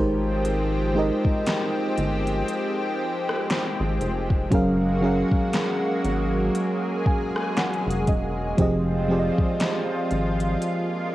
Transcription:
Already playing: analog synth bass G#1, analog synth pad F3 G#3 C4 G4, fm electric piano G#3 D#4 G4 A#4 C5
0.45 closed hi-hat
0.95 fm electric piano G#3 D#4 G4 A#4
0.99 fm electric piano D#5
1.25 analog synth bass G1, kick
1.46 snare, closed hi-hat
1.98 analog synth bass G1, closed hi-hat
2.27 closed hi-hat
2.49 closed hi-hat
3.29 cross-stick
3.50 snare, closed hi-hat
3.80 analog synth bass G#1
4.01 analog synth bass F1, closed hi-hat
4.30 kick
4.50 analog synth bass F#1, fm electric piano F#3 C#4 G#4 A#4, analog synth pad F#3 A#3 F#4, kick, closed hi-hat
4.55 fm electric piano F5
5.01 fm electric piano F#3 C#4 G#4 A#4
5.06 fm electric piano F5
5.32 analog synth bass G#1, kick
5.53 snare, closed hi-hat
6.05 analog synth bass G#1, closed hi-hat
6.55 analog synth pad G#4, closed hi-hat
7.06 fm electric piano G#5, kick
7.36 cross-stick
7.56 fm electric piano F#5, snare, closed hi-hat
7.73 closed hi-hat
7.87 analog synth bass F1, closed hi-hat
8.07 analog synth bass E1, fm electric piano D#5, kick, closed hi-hat
8.57 analog synth bass F1, fm electric piano F3 C4 G4 G#4, analog synth pad F3 C4 F4, kick, closed hi-hat
8.61 fm electric piano D#5
9.08 fm electric piano F3 C4 G4 G#4
9.12 fm electric piano D5
9.19 fm electric piano D#5
9.38 analog synth bass G#1, kick
9.60 snare, closed hi-hat
10.11 analog synth bass G#1, closed hi-hat
10.40 closed hi-hat
10.62 analog synth pad A#3, closed hi-hat

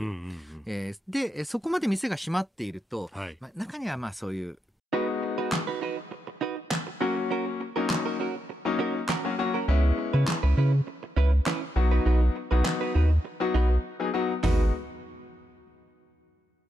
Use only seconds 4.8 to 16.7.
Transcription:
4.93 grand piano G#3 B3 D#4 F#4, clean electric guitar D#4 F#4 B4
5.09 muted clean electric guitar stroke
5.23 muted clean electric guitar stroke
5.38 clean electric guitar D#4 F#4 B4
5.52 snare, clap
5.67 clean electric guitar D#4 F#4 B4
5.81 clean electric guitar D#4 F#4 B4
5.98 muted clean electric guitar stroke
6.11 muted clean electric guitar stroke
6.27 muted clean electric guitar stroke
6.41 clean electric guitar D#4 F#4 B4
6.57 muted clean electric guitar stroke
6.71 muted clean electric guitar stroke, snare, clap
6.87 muted clean electric guitar stroke
7.00 grand piano F#3 A#3 C#4 F#4, clean electric guitar C#4 F#4 A#4
7.17 muted clean electric guitar stroke
7.31 clean electric guitar C#4 F#4 A#4
7.46 muted clean electric guitar stroke
7.60 muted clean electric guitar stroke
7.76 grand piano F#3 A#3 C#4 D#4, clean electric guitar C#4 F#4 A#4
7.90 snare, clap
8.06 clean electric guitar C#4 F#4 A#4
8.19 clean electric guitar C#4 F#4 A#4
8.36 muted clean electric guitar stroke
8.49 muted clean electric guitar stroke
8.65 grand piano F#3 A#3 C#4 D#4, muted clean electric guitar stroke
8.79 clean electric guitar C#4 F#4 A#4
8.95 muted clean electric guitar stroke
9.09 clean electric guitar C#4 F#4 A#4, snare, clap
9.25 grand piano F#3 A#3 C#4 F#4, muted clean electric guitar stroke
9.38 grand piano F#3 A#3 C#4 F#4, muted clean electric guitar stroke
9.54 clean electric guitar C#4 F#4 A#4
9.68 analog synth bass C#2, grand piano G#3 B3 C#4 E4, clean electric guitar C#4 E4 B4
9.84 muted clean electric guitar stroke
9.98 muted clean electric guitar stroke
10.13 analog synth bass C#3, clean electric guitar C#4 E4 B4
10.27 snare, clap
10.43 analog synth bass C#2, clean electric guitar C#4 E4 B4
10.57 analog synth bass C#3, clean electric guitar C#4 E4 B4
10.73 muted clean electric guitar stroke
10.87 muted clean electric guitar stroke
11.03 muted clean electric guitar stroke
11.17 analog synth bass C#2, clean electric guitar C#4 E4 B4
11.32 muted clean electric guitar stroke
11.46 clean electric guitar C#4 E4 B4, snare, clap
11.62 muted clean electric guitar stroke
11.76 analog synth bass B1, grand piano F#3 B3 D#4 F#4, muted clean electric guitar stroke
11.92 clean electric guitar D#4 F#4 B4
12.05 analog synth bass B1, clean electric guitar D#4 F#4 B4
12.21 muted clean electric guitar stroke
12.35 muted clean electric guitar stroke
12.51 analog synth bass B1, grand piano F#3 B3 D#4 F#4, clean electric guitar D#4 F#4 B4
12.65 muted clean electric guitar stroke, snare, clap
12.81 clean electric guitar D#4 F#4 B4
12.95 analog synth bass D#2, clean electric guitar D#4 F#4 B4
13.11 muted clean electric guitar stroke
13.25 muted clean electric guitar stroke
13.40 grand piano F#3 B3 D#4 F#4, muted clean electric guitar stroke
13.54 analog synth bass B1, clean electric guitar D#4 F#4 B4
13.70 muted clean electric guitar stroke
14.00 grand piano F#3 B3 D#4 G#4
14.14 grand piano F#3 B3 D#4 F#4
14.43 analog synth bass G#1, grand piano G#3 B3 D#4 F#4, clean electric guitar D#4 F#4 B4, snare, floor tom, open hi-hat

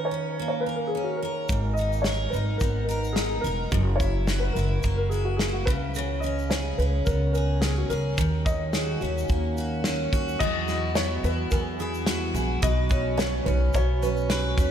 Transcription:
Already playing: steel-string acoustic guitar D#3 C#4 A#4
0.05 upright piano C#5
0.11 steel-string acoustic guitar C#4
0.39 steel-string acoustic guitar A#3
0.48 upright piano C#5
0.60 upright piano B4
0.66 steel-string acoustic guitar A#4
0.76 upright piano A#4
0.87 upright piano G#4
0.95 steel-string acoustic guitar C#4
1.03 upright piano F#4
1.16 upright piano A#4
1.22 steel-string acoustic guitar A#4
1.49 upright bass G#1, steel-string acoustic guitar G#2, kick, shaker
1.74 upright piano D#5, shaker
1.79 steel-string acoustic guitar D#4
1.93 shaker
2.02 upright piano C#5, snare, shaker
2.07 steel-string acoustic guitar A#4
2.30 upright bass G#1, steel-string acoustic guitar D#4, upright piano B4, shaker
2.58 upright bass G#1, steel-string acoustic guitar B3, upright piano A#4, kick, shaker
2.84 upright piano A#4
2.89 steel-string acoustic guitar A#4, shaker
3.04 shaker
3.13 steel-string acoustic guitar D#4, upright piano G#4, snare
3.17 shaker
3.29 upright piano G#4
3.41 upright bass E1, upright piano A#4, steel-string acoustic guitar A#4, shaker
3.71 upright bass F#1, steel-string acoustic guitar F#2, kick, shaker
3.96 upright piano C#5
4.00 steel-string acoustic guitar E4, kick, shaker
4.27 steel-string acoustic guitar F#4, snare, shaker
4.39 upright piano B4
4.53 upright bass F#1, steel-string acoustic guitar E4, upright piano A#4, shaker
4.83 upright bass F#1, steel-string acoustic guitar A#3, kick, shaker
4.97 upright piano A#4
5.09 steel-string acoustic guitar F#4, upright piano G#4, shaker
5.25 upright piano F#4
5.37 steel-string acoustic guitar E4, upright piano G#4, snare, shaker
5.53 upright piano F#4
5.65 upright bass C#2, steel-string acoustic guitar C#3, upright piano B4, kick, shaker
5.95 steel-string acoustic guitar C#3, shaker
6.20 steel-string acoustic guitar C#4, upright piano D#5, shaker
6.39 shaker
6.50 steel-string acoustic guitar G#4, upright piano C#5, snare, shaker
6.78 upright bass C#2, steel-string acoustic guitar C#4, upright piano B4, shaker
7.05 upright bass C#2, steel-string acoustic guitar B3, upright piano A#4, kick, shaker
7.32 steel-string acoustic guitar G#4, upright piano A#4, shaker
7.61 steel-string acoustic guitar C#4, upright piano G#4, snare, shaker
7.78 upright piano F#4
7.89 upright bass C#2, steel-string acoustic guitar G#4, upright piano A#4, shaker
8.18 upright bass D#2, steel-string acoustic guitar D#3, kick, shaker
8.45 steel-string acoustic guitar C#4, upright piano D#5, kick, shaker
8.73 steel-string acoustic guitar F#4, upright piano G#4, snare, shaker
9.00 upright bass D#2, steel-string acoustic guitar C#4, upright piano F#4, shaker
9.18 shaker
9.29 upright bass D#2, steel-string acoustic guitar A#3, kick, shaker
9.57 steel-string acoustic guitar F#4, shaker
9.84 steel-string acoustic guitar C#4, snare, shaker
10.13 upright bass D#2, steel-string acoustic guitar F#4, kick, shaker
10.28 shaker
10.39 upright bass E2, steel-string acoustic guitar E3 F#4, nylon-string guitar F#3 G#4, upright piano D#5, kick, crash
10.67 nylon-string guitar B3, steel-string acoustic guitar E4, snare, shaker
10.95 steel-string acoustic guitar B3, upright piano C#5, snare, shaker
11.24 upright bass E2, nylon-string guitar B3, steel-string acoustic guitar E4, upright piano B4, shaker
11.51 upright bass E2, steel-string acoustic guitar B3, nylon-string guitar G#4, upright piano A#4, kick, shaker
11.79 nylon-string guitar B3, steel-string acoustic guitar E4, upright piano G#4, shaker
11.94 shaker
12.06 nylon-string guitar E4, steel-string acoustic guitar F#4, snare, shaker
12.34 upright bass A#1, steel-string acoustic guitar E4, nylon-string guitar G#4, shaker
12.62 upright bass B1, steel-string acoustic guitar B2 B4, nylon-string guitar F#3 F#4, upright piano D#5, kick, shaker
12.89 nylon-string guitar F#3, steel-string acoustic guitar C#4, kick, shaker
13.17 steel-string acoustic guitar B3, nylon-string guitar C#4, upright piano C#5, snare, shaker
13.45 upright bass B1, nylon-string guitar F#3, steel-string acoustic guitar C#4, upright piano B4, shaker
13.73 upright bass B1, steel-string acoustic guitar B3, nylon-string guitar F#4, upright piano C#5, kick, shaker
14.02 nylon-string guitar F#3, steel-string acoustic guitar C#4, upright piano B4, shaker
14.17 shaker
14.29 nylon-string guitar C#4, steel-string acoustic guitar B4, snare, shaker
14.57 upright bass D#2, steel-string acoustic guitar C#4, nylon-string guitar F#4, kick, shaker

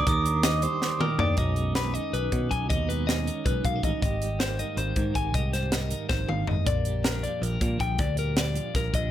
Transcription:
Already playing: clean electric guitar D#4
0.07 picked electric bass D#2, clean electric guitar D#2 A#4, glockenspiel D#6, kick, closed hi-hat
0.26 clean electric guitar D4, closed hi-hat
0.43 clean electric guitar D#3 D#5, snare, closed hi-hat
0.62 clean electric guitar G3 C5, closed hi-hat
0.82 clean electric guitar D4, snare
0.99 clean electric guitar A#2 G4 A#4, mid tom
1.19 picked electric bass D#2, clean electric guitar D4 D5, floor tom
1.37 picked electric bass B1, clean electric guitar B2 D#3 G#3 C#4 D#4 D#5, kick, closed hi-hat
1.56 clean electric guitar G#3, closed hi-hat
1.75 clean electric guitar C#4 B4, snare, closed hi-hat
1.94 clean electric guitar D#3 D#5, closed hi-hat
2.13 picked electric bass B1, clean electric guitar G#3 B4, closed hi-hat
2.32 clean electric guitar F#2 C#4, picked electric bass B2, kick, closed hi-hat
2.51 picked electric bass B1, clean electric guitar D#4 G#5, kick, closed hi-hat
2.70 picked electric bass D#2, clean electric guitar B2 D#4 D#5, kick, closed hi-hat
2.89 clean electric guitar G#3 B4, closed hi-hat
3.07 clean electric guitar C#4 D#5, snare, closed hi-hat
3.27 clean electric guitar D#3, closed hi-hat
3.45 picked electric bass B1, clean electric guitar G#3 B4, kick, closed hi-hat
3.65 picked electric bass B1, clean electric guitar F#2 A#3 F5, kick, closed hi-hat
3.76 clean electric guitar C#4
3.83 picked electric bass A1, clean electric guitar D#4 D#5, kick, closed hi-hat
4.02 picked electric bass G#1, clean electric guitar G#2 G4 D#5, kick, closed hi-hat
4.22 clean electric guitar G3, closed hi-hat
4.40 clean electric guitar A#3 C5, snare, closed hi-hat
4.59 clean electric guitar D#3 D#5, closed hi-hat
4.77 picked electric bass G#1, clean electric guitar G3 C5, closed hi-hat
4.96 picked electric bass G#2, clean electric guitar D#3 A#3, kick, closed hi-hat
5.15 picked electric bass G#1, clean electric guitar G4 G#5, kick, closed hi-hat
5.34 picked electric bass C2, clean electric guitar G#2 G4 D#5, kick, closed hi-hat
5.53 clean electric guitar G3 C5, snare, closed hi-hat
5.72 clean electric guitar A#3 D#5, snare, closed hi-hat
5.91 clean electric guitar D#3, closed hi-hat
6.09 picked electric bass G#1, clean electric guitar F2 C5, kick, snare
6.28 picked electric bass G#1, clean electric guitar G2 F5, mid tom
6.47 picked electric bass G#1, clean electric guitar G#2 D#5, floor tom
6.66 picked electric bass A#1, clean electric guitar A#2 D5, kick, closed hi-hat
6.85 clean electric guitar G3, closed hi-hat
7.04 clean electric guitar D4 A#4, snare, closed hi-hat
7.23 clean electric guitar F3 D5, closed hi-hat
7.42 picked electric bass A#1, clean electric guitar G3 A#4, closed hi-hat
7.61 clean electric guitar F2 D4, picked electric bass A#2, kick, closed hi-hat
7.80 picked electric bass A#1, clean electric guitar G#4 G5, kick, closed hi-hat
7.98 picked electric bass D2, clean electric guitar A#2 D5, kick, closed hi-hat
8.17 clean electric guitar G3 A#4, closed hi-hat
8.37 clean electric guitar D4 D5, snare, closed hi-hat
8.55 clean electric guitar F3, closed hi-hat
8.74 picked electric bass A#1, clean electric guitar G3 A#4, kick, snare, closed hi-hat
8.92 picked electric bass A#1, clean electric guitar F2 D4 D#5, kick, closed hi-hat

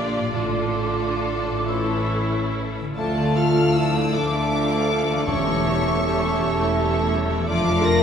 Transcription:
Already playing: double bass section A#1, harp A#2 D4 F4 A#4, cello section A#2, viola section D3 D4, violin section F4 D5, clarinet G4, cor anglais D5, flute D6
0.18 harp A2
0.23 harp D4
0.27 harp F4
0.32 timpani A2, viola section D3 D4, clarinet F4, violin section F4 A4, harp D5, flute D6
0.36 double bass section A1, cello section A2, cor anglais D5
1.50 harp A2
1.54 harp C#4
1.59 harp E4
1.64 clarinet E4, harp E5, flute E6
1.68 viola section E3 C#4, violin section E4 A4, cor anglais C#5
2.81 harp D3
2.85 harp A3
2.90 harp F4
2.94 cello section D2, french horn section A3, bassoon A3, clarinet A4, harp D5, cor anglais F5, violin section A5, flute A5
2.98 double bass section D2, viola section F3 D4, violin section D4 A4
3.18 viola section D3 A3, violin section F4 D5
3.36 viola section F3 D4, violin section D4 A4 F6, french horn section F4
3.56 viola section D3 A3, violin section F4 D5
3.74 viola section F3 D4, violin section D4 A4 E6, french horn section E4
3.94 viola section D3 A3, violin section F4 D5
4.12 cello section D2, double bass section D2, viola section F3 D4, bassoon A3, violin section D4 A4 D6, french horn section D4, clarinet A4, cor anglais F5, flute A5
4.32 viola section D3 A3, violin section F4 D5
4.52 viola section F3 D4, violin section D4 A4
4.70 viola section D3 A3, violin section F4 D5
4.90 viola section F3 D4, violin section D4 A4
5.09 viola section D3 A3, harp E3, violin section F4 D5
5.15 harp A3
5.20 harp E4
5.24 double bass section E1, timpani E2, cello section E2, bassoon A3, french horn section C#4, clarinet G4, harp A4, violin section A4, cor anglais E5, flute A5
5.28 viola section G3 G4, violin section C#5 C#6
5.47 viola section A3 E4, violin section A4 C#5
5.66 viola section G3 G4, violin section A4 C#5
5.83 viola section A3 E4, violin section A4 C#5
6.03 viola section G3 G4, violin section A4 C#5
6.20 viola section A3 E4, violin section A4 C#5
6.39 double bass section E1, cello section E2, viola section G3 G4, violin section A4 C#5
6.59 viola section A3 E4, violin section A4 C#5
6.78 viola section G3 G4, violin section A4 C#5
6.96 viola section A3 E4, violin section A4 C#5
7.13 viola section G3 G4, violin section A4 C#5
7.31 harp F3, viola section A3 E4, violin section A4 C#5
7.35 harp A3
7.40 harp D4
7.44 french horn section D4, viola section F4, harp A4, cor anglais D5, violin section D6
7.48 double bass section F1, cello section F2, viola section F3, bassoon A3, clarinet F4, violin section F4 D5, flute A5
7.66 viola section A3 D4, violin section A4 F5
7.83 viola section F3 F4, violin section F4 D5 A#6, french horn section A#4

